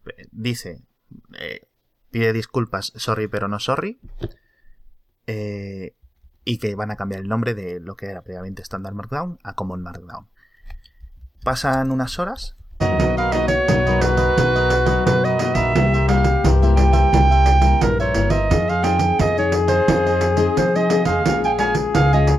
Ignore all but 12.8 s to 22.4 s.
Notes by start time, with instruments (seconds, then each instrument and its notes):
Already playing: nylon-string guitar C#3, trombone F#4
12.80 upright bass F#2, nylon-string guitar F#3 A#3 D#4, cavaquinho A#4 C#5 F#5, clarinet D#5
12.98 upright bass B1, nylon-string guitar B2, cavaquinho D#4 A#4 B4 D#5, trombone F#4, pandeiro
13.17 cavaquinho A#4 B4 D#5, clarinet F5, pandeiro
13.32 nylon-string guitar F#3 A#3 D#4, cavaquinho D#4 A#4 B4 D#5, clarinet D#5, pandeiro
13.48 clarinet C#5, muted cavaquinho stroke, pandeiro
13.68 upright bass B1, nylon-string guitar F#2 F#3 A#3 D#4, cavaquinho D#4 A#4 B4 D#5, pandeiro
13.86 nylon-string guitar F#3 A#3 D#4, cavaquinho A#4 B4 D#5, pandeiro
14.01 nylon-string guitar F#3 A#3 D#4, clarinet B4, pandeiro
14.17 cavaquinho A#4 B4 D#5, pandeiro
14.37 upright bass B1, nylon-string guitar B2 F#3 D#4, cavaquinho D#4 A#4 B4 D#5, pandeiro
14.55 cavaquinho A#4 B4 D#5, pandeiro
14.70 muted cavaquinho stroke, pandeiro
14.86 nylon-string guitar F#3 D#4, cavaquinho A#4 B4 D#5, pandeiro
15.06 nylon-string guitar F#2, upright bass B2, clarinet B4, pandeiro
15.24 cavaquinho A#4 B4 D#5, clarinet D#5, pandeiro
15.39 nylon-string guitar F#3 A#3 D#4, cavaquinho D#4 A#4 B4 D#5, pandeiro
15.55 upright bass A#1, cavaquinho A#4 B4 D#5, clarinet E5, pandeiro
15.75 upright bass C2, nylon-string guitar C3 G3 A#3 E4, cavaquinho E4 A#4 C5 E5, trombone G4, pandeiro
15.93 cavaquinho A#4 C5 E5, pandeiro
16.08 nylon-string guitar G3 A#3, cavaquinho E4 A#4 C5 E5, clarinet F5, pandeiro
16.24 muted cavaquinho stroke, pandeiro
16.44 upright bass C2, nylon-string guitar G2, cavaquinho E4 A#4 C5 E5, pandeiro
16.62 nylon-string guitar G3 A#3 E4, cavaquinho A#4 C5 E5, pandeiro
16.77 nylon-string guitar G3 A#3 E4, clarinet G5, pandeiro
16.93 cavaquinho A#4 C5 E5, pandeiro
17.13 upright bass C2, nylon-string guitar C3 G3 A#3 E4, cavaquinho E4 A#4 C5 E5, pandeiro
17.31 cavaquinho A#4 C5 E5, pandeiro
17.46 muted cavaquinho stroke, pandeiro
17.61 nylon-string guitar G3 A#3 E4, cavaquinho A#4 C5 E5, pandeiro
17.81 upright bass A#1, nylon-string guitar G2, clarinet A#4, pandeiro
18.00 cavaquinho A#4 C5 E5, clarinet C#5, pandeiro
18.14 upright bass G1, nylon-string guitar G3 A#3 E4, cavaquinho E4 A#4 C5 E5, pandeiro
18.30 cavaquinho A#4 C5 E5, clarinet D#5, pandeiro
18.50 upright bass F2, nylon-string guitar F3 C4 D#4 G#4, cavaquinho F4 G#4 C5 D#5, trombone G#4, pandeiro
18.68 cavaquinho G#4 C5 D#5, clarinet F5, pandeiro
18.83 nylon-string guitar C4 D#4 G#4, cavaquinho F4 G#4 C5 D#5, clarinet G5, pandeiro
18.98 muted cavaquinho stroke, pandeiro
19.19 upright bass F2, nylon-string guitar C3, cavaquinho F4 G#4 C5 D#5, clarinet D#5, pandeiro
19.37 nylon-string guitar D#4 G#4, cavaquinho G#4 D#5, clarinet C#5, pandeiro
19.52 pandeiro
19.68 cavaquinho G#4 C5 D#5, clarinet C5, pandeiro
19.88 upright bass F2, nylon-string guitar F3 C4 D#4 G#4, cavaquinho F4 G#4 C5 D#5, pandeiro
20.06 cavaquinho G#4 C5 D#5, pandeiro
20.21 muted cavaquinho stroke, pandeiro
20.37 nylon-string guitar C4 D#4 G#4, cavaquinho G#4 C5 D#5, pandeiro
20.57 nylon-string guitar C3, upright bass F3, clarinet C5, pandeiro
20.75 nylon-string guitar C4 D#4 G#4, cavaquinho G#4 C5 D#5, clarinet D#5, pandeiro
20.90 nylon-string guitar C4 D#4 G#4, cavaquinho F4 G#4 C5 D#5, pandeiro
21.05 upright bass F2, cavaquinho G#4 C5 D#5, clarinet F5, pandeiro
21.26 upright bass A#1, nylon-string guitar A#2 G#3 C#4 F4, trombone G#4, cavaquinho A#4 C#5 F5 G#5, pandeiro
21.44 cavaquinho C#5 F5 G#5, clarinet G5, pandeiro
21.58 nylon-string guitar G#3 C#4 F4, cavaquinho A#4 C#5 F5 G#5, clarinet G#5, pandeiro
21.74 muted cavaquinho stroke, pandeiro
21.94 upright bass C#2, nylon-string guitar F2, cavaquinho A#4 C#5 F5 G#5, clarinet F5, pandeiro
22.13 nylon-string guitar G#3 C#4 F4, cavaquinho C#5 F5 G#5, clarinet D#5, pandeiro
22.27 pandeiro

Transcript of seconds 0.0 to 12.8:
dice, pide disculpas, sorry pero no sorry, y que van a cambiar el nombre de lo que era previamente Standard Markdown a Common Markdown. Pasan unas horas